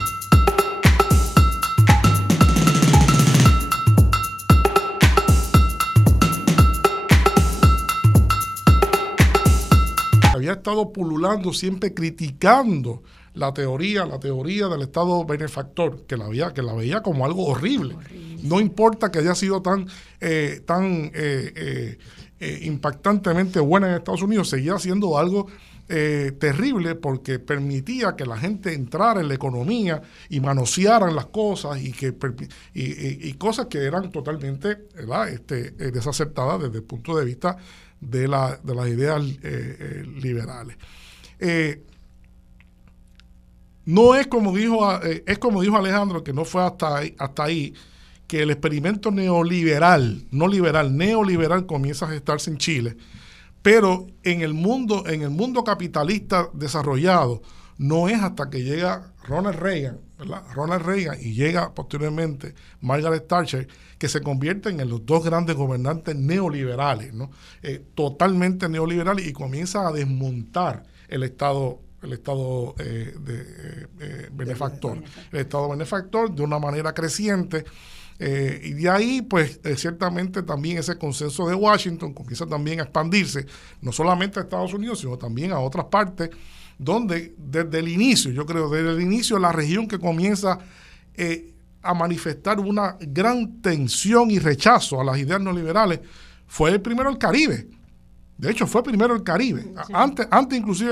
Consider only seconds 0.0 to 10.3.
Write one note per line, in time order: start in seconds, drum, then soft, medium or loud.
0.06 shaker medium
0.22 shaker medium
0.32 kick loud
0.32 high agogo medium
0.32 shaker medium
0.47 cross-stick loud
0.47 shaker medium
0.58 cross-stick loud
0.58 high agogo medium
0.58 shaker medium
0.85 kick loud
0.85 clap loud
0.85 shaker medium
1.00 cross-stick loud
1.00 high agogo medium
1.00 shaker soft
1.11 kick medium
1.11 open hi-hat medium
1.11 shaker medium
1.26 shaker medium
1.37 kick loud
1.37 high agogo medium
1.37 shaker medium
1.52 shaker medium
1.63 high agogo medium
1.63 shaker loud
1.78 mid tom loud
1.78 shaker medium
1.89 kick loud
1.89 clap loud
1.89 low woodblock medium
1.89 shaker medium
2.04 snare medium
2.04 mid tom medium
2.04 high agogo medium
2.04 shaker medium
2.15 shaker medium
2.30 snare medium
2.30 shaker medium
2.41 kick loud
2.41 snare medium
2.41 high agogo medium
2.41 shaker medium
2.49 snare medium
2.56 snare medium
2.56 shaker medium
2.62 snare medium
2.67 snare medium
2.67 high agogo medium
2.67 shaker medium
2.75 snare medium
2.82 snare medium
2.82 shaker soft
2.88 snare medium
2.93 kick loud
2.93 snare medium
2.93 low woodblock medium
2.93 shaker medium
3.01 snare medium
3.08 snare loud
3.08 high agogo medium
3.08 shaker soft
3.14 snare medium
3.19 snare loud
3.19 open hi-hat medium
3.19 shaker medium
3.27 snare medium
3.34 snare loud
3.34 shaker medium
3.40 snare loud
3.45 kick loud
3.45 high agogo medium
3.45 shaker medium
3.60 shaker medium
3.71 high agogo medium
3.71 shaker loud
3.87 mid tom medium
3.87 shaker medium
3.98 kick loud
3.98 shaker medium
4.13 high agogo medium
4.13 shaker medium
4.24 shaker medium
4.39 shaker medium
4.50 kick loud
4.50 high agogo medium
4.50 shaker medium
4.65 cross-stick loud
4.65 shaker medium
4.76 cross-stick loud
4.76 high agogo medium
4.76 shaker medium
5.02 kick loud
5.02 clap loud
5.02 shaker medium
5.17 cross-stick loud
5.17 high agogo medium
5.17 shaker soft
5.28 kick loud
5.28 open hi-hat medium
5.28 shaker medium
5.43 shaker medium
5.54 kick loud
5.54 high agogo medium
5.54 shaker medium
5.69 shaker medium
5.80 high agogo medium
5.80 shaker medium
5.96 mid tom loud
5.96 shaker medium
6.06 kick loud
6.06 shaker medium
6.21 snare medium
6.21 high agogo medium
6.21 shaker medium
6.33 shaker medium
6.47 snare medium
6.47 shaker medium
6.58 kick loud
6.58 high agogo medium
6.58 shaker medium
6.74 shaker medium
6.84 cross-stick loud
6.84 high agogo medium
6.84 shaker medium
7.11 kick loud
7.11 clap loud
7.11 shaker medium
7.26 cross-stick loud
7.26 high agogo medium
7.26 shaker soft
7.37 kick medium
7.37 cross-stick loud
7.37 snare medium
7.37 open hi-hat medium
7.37 shaker medium
7.52 shaker medium
7.63 kick loud
7.63 high agogo medium
7.63 shaker medium
7.78 shaker medium
7.89 high agogo medium
7.89 shaker loud
8.04 mid tom loud
8.04 shaker medium
8.15 kick loud
8.15 shaker medium
8.30 high agogo medium
8.30 shaker soft
8.41 shaker medium
8.56 shaker medium
8.67 kick loud
8.67 high agogo medium
8.67 shaker medium
8.82 cross-stick loud
8.82 shaker medium
8.93 cross-stick loud
8.93 high agogo medium
8.93 shaker medium
9.19 kick loud
9.19 clap loud
9.19 shaker medium
9.35 cross-stick loud
9.35 high agogo medium
9.35 shaker soft
9.46 kick medium
9.46 open hi-hat medium
9.46 shaker medium
9.61 shaker medium
9.72 kick loud
9.72 high agogo medium
9.72 shaker medium
9.87 shaker medium
9.98 high agogo medium
9.98 shaker loud
10.13 mid tom medium
10.13 shaker medium
10.23 kick loud
10.23 clap loud
10.23 low woodblock medium
10.23 shaker medium